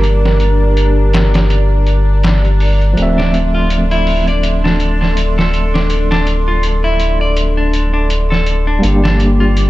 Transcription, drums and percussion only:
0.04 closed hi-hat
0.25 snare
0.40 closed hi-hat
0.77 closed hi-hat
1.13 snare, closed hi-hat
1.34 snare, closed hi-hat
1.50 closed hi-hat
1.87 closed hi-hat
2.23 snare, closed hi-hat
2.45 closed hi-hat
2.60 open hi-hat
2.81 closed hi-hat
2.97 closed hi-hat
3.20 snare
3.34 closed hi-hat
3.70 closed hi-hat
3.91 closed hi-hat
4.07 open hi-hat
4.27 closed hi-hat
4.43 closed hi-hat
4.65 snare
4.80 closed hi-hat
5.02 snare
5.17 closed hi-hat
5.39 snare
5.54 closed hi-hat
5.75 snare
5.90 closed hi-hat
6.12 snare
6.27 closed hi-hat
6.63 closed hi-hat
7.00 closed hi-hat
7.37 closed hi-hat
7.73 closed hi-hat
8.10 closed hi-hat
8.32 snare
8.46 closed hi-hat
8.83 closed hi-hat
9.05 snare
9.20 closed hi-hat
9.57 closed hi-hat

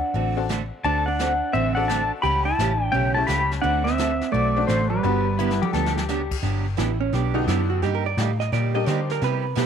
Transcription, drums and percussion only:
0.15 brush sweep
0.50 snare, hi-hat pedal
0.85 brush sweep
1.20 snare, hi-hat pedal
1.54 brush sweep
1.90 snare, hi-hat pedal
2.24 brush sweep
2.59 snare, hi-hat pedal
2.94 brush sweep
3.29 snare, hi-hat pedal
3.51 snare
3.64 brush sweep
3.87 snare
3.99 snare, hi-hat pedal
4.21 snare
4.34 brush sweep
4.69 snare, hi-hat pedal
5.04 brush sweep
5.39 hi-hat pedal
5.51 snare
5.62 high tom
5.74 snare
5.86 snare
5.97 snare
6.09 snare, hi-hat pedal
6.31 kick, crash
6.44 brush sweep, snare
6.79 snare, hi-hat pedal
7.14 brush sweep, snare
7.48 snare, hi-hat pedal
7.83 brush sweep, snare
8.18 snare, hi-hat pedal
8.41 snare
8.53 brush sweep, snare
8.88 snare, hi-hat pedal
9.10 snare
9.22 brush sweep, snare
9.57 snare, hi-hat pedal

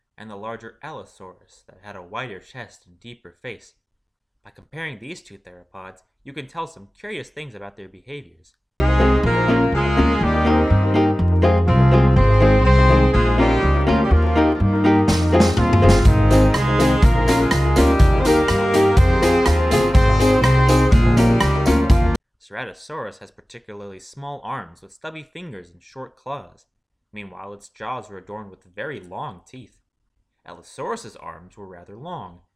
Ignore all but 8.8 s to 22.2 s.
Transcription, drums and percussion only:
15.08 snare
15.40 snare
15.57 mid tom
15.73 floor tom
15.89 snare
16.05 kick, closed hi-hat
16.31 closed hi-hat, tambourine
16.54 cross-stick, closed hi-hat
16.80 closed hi-hat, tambourine
17.02 kick, closed hi-hat
17.28 cross-stick, closed hi-hat, tambourine
17.51 cross-stick, closed hi-hat
17.76 closed hi-hat, tambourine
17.99 kick, closed hi-hat
18.25 closed hi-hat, tambourine
18.48 cross-stick, closed hi-hat
18.74 closed hi-hat, tambourine
18.97 kick, closed hi-hat
19.22 cross-stick, closed hi-hat, tambourine
19.46 cross-stick, closed hi-hat
19.71 closed hi-hat, tambourine
19.95 kick, closed hi-hat
20.20 closed hi-hat, tambourine
20.44 cross-stick, closed hi-hat
20.69 closed hi-hat, tambourine
20.92 kick, closed hi-hat
21.17 closed hi-hat, tambourine
21.40 cross-stick, closed hi-hat
21.66 closed hi-hat, tambourine
21.90 kick, closed hi-hat

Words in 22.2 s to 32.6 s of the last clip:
Ceratosaurus has particularly small arms with stubby fingers and short claws. Meanwhile, its jaws were adorned with very long teeth. Allosaurus's arms were rather long,